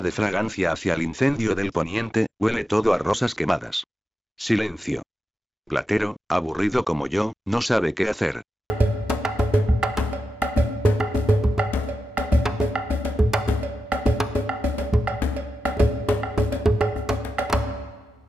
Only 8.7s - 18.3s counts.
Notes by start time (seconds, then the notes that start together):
8.80 bombo low, cowbell, djembe slap, djembe bass
9.10 cowbell, djembe slap, djembe tone
9.25 bombo rim, djembe slap
9.39 bombo rim, cowbell, djembe slap, djembe tone, djembe bass
9.54 cowbell, djembe slap, djembe tone, djembe bass
9.69 bombo rim, bombo low
9.83 bombo rim, cowbell, djembe slap
9.97 djembe slap, djembe tone, djembe bass
10.13 bombo rim, cowbell
10.42 bombo rim, cowbell, djembe slap, djembe tone
10.56 bombo rim, bombo low, cowbell, djembe bass
10.85 cowbell, djembe slap, djembe tone, djembe bass
11.00 bombo rim, djembe tone
11.14 bombo rim, cowbell, djembe tone, djembe bass
11.29 bombo rim, cowbell, djembe slap, djembe tone, djembe bass
11.44 bombo low, djembe tone
11.58 bombo rim, cowbell, djembe tone
11.73 djembe slap, djembe tone, djembe bass
11.89 cowbell
12.17 bombo rim, cowbell, djembe slap, djembe tone
12.32 bombo rim, bombo low, cowbell, djembe bass
12.45 djembe slap
12.60 cowbell, djembe tone
12.76 bombo rim
12.90 bombo rim, cowbell, djembe bass
13.05 bombo rim, cowbell, djembe slap, djembe tone
13.19 bombo low, djembe tone
13.33 bombo rim, cowbell, djembe slap
13.48 djembe slap, djembe tone, djembe bass
13.63 cowbell
13.92 bombo rim, cowbell, djembe slap, djembe tone
14.06 bombo rim, bombo low, cowbell, djembe tone, djembe bass
14.20 djembe slap
14.35 cowbell, djembe tone
14.49 bombo rim
14.64 bombo rim, cowbell, djembe bass
14.78 bombo rim, cowbell, djembe slap, djembe tone
14.93 bombo low, djembe tone
15.07 bombo rim, cowbell
15.22 djembe slap, djembe tone, djembe bass
15.36 cowbell
15.65 bombo rim, cowbell, djembe slap, djembe tone
15.79 bombo low, cowbell, djembe tone, djembe bass
16.09 bombo rim, cowbell, djembe slap, djembe tone
16.23 bombo rim
16.38 cowbell, djembe tone, djembe bass
16.52 cowbell, djembe slap, djembe tone
16.66 bombo low, djembe tone
16.81 bombo rim, cowbell, djembe slap, djembe tone
16.96 bombo rim, djembe bass
17.09 bombo rim, cowbell, djembe slap, djembe bass
17.25 djembe slap
17.38 bombo rim, cowbell, djembe slap
17.53 bombo low, cowbell, djembe slap, djembe bass